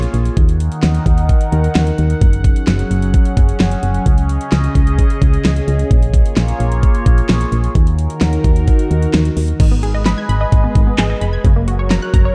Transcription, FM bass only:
0.14 0.30 A#1 loud
0.37 0.69 D#2 loud
0.83 0.99 D#2 loud
1.06 1.30 D#2 loud
1.52 1.68 D#2 loud
1.75 1.92 D#2 loud
1.99 2.15 D#2 loud
2.21 2.54 F#1 loud
2.68 2.84 F#1 loud
2.91 3.15 F#1 loud
3.37 3.53 F#1 loud
3.60 3.76 F#1 medium
3.83 3.99 F#1 loud
4.06 4.38 C#2 loud
4.52 4.68 C#2 loud
4.75 4.99 C#2 loud
5.22 5.38 C#2 medium
5.45 5.61 C#2 loud
5.68 5.84 C#2 loud
5.91 6.23 A#1 loud
6.37 6.53 A#1 loud
6.60 6.84 A#1 loud
7.06 7.22 A#1 loud
7.29 7.45 A#1 loud
7.52 7.68 A#1 loud
7.75 8.08 D#2 loud
8.21 8.38 D#2 loud
8.44 8.69 D#2 loud
8.91 9.07 D#2 medium
9.14 9.30 D#2 medium
9.37 9.53 D#2 loud
9.60 10.15 G#1 loud
10.29 10.45 G#1 loud
10.52 10.68 G#1 loud
10.75 10.91 G#1 loud
10.98 11.14 G#1 loud
11.21 11.38 F1 medium
11.45 11.99 F#1 loud
12.14 12.30 F#1 loud

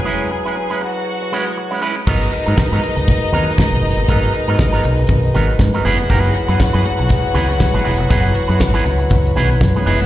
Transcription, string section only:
0.00 0.78 G#4 medium
0.00 0.78 G#5 medium
0.80 1.79 F#4 medium
0.80 1.80 F#5 medium
2.06 5.55 D#4 loud
2.06 5.55 D#5 loud
5.85 9.57 F#4 medium
5.85 9.57 F#5 loud
9.77 9.86 C#4 medium
9.77 9.86 C#5 medium
9.87 9.95 D#4 medium
9.87 9.95 D#5 medium
9.95 10.03 E4 medium
9.95 10.03 E5 medium

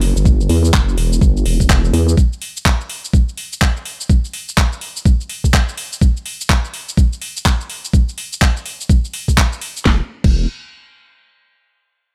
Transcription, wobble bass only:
0.00 0.14 F#1 loud
0.16 0.48 G1 loud
0.49 0.72 E2 medium
0.73 0.96 F#1 loud
0.97 1.20 E1 medium
1.21 1.44 G1 medium
1.45 1.92 E1 medium
1.93 2.16 E2 loud
9.86 10.01 E1 medium
10.24 10.47 E1 loud

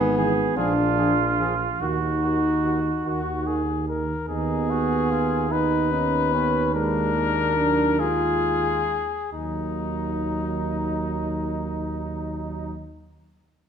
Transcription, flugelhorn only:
0.00 0.17 G#4 medium
0.17 0.57 G#4 medium
0.58 1.83 F4 medium
1.81 3.67 F#4 medium
4.29 4.71 D#4 soft
4.70 5.12 F#4 soft
5.11 5.53 F4 soft
5.51 5.92 D#4 soft
5.92 6.35 D#4 soft
6.34 6.76 C#4 soft
6.74 8.01 D4 soft
7.99 8.97 F4 soft
9.33 12.73 D#4 soft

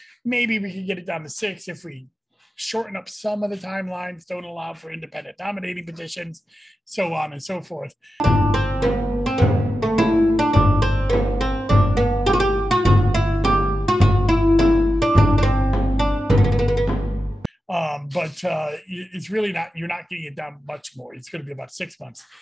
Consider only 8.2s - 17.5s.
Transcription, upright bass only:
8.25 9.23 G1 medium
9.40 10.37 G1 medium
10.55 11.52 G1 medium
11.70 12.67 G1 medium
12.85 13.82 G1 medium
14.00 14.97 G1 medium
15.15 16.12 G1 medium
16.30 17.27 G1 medium

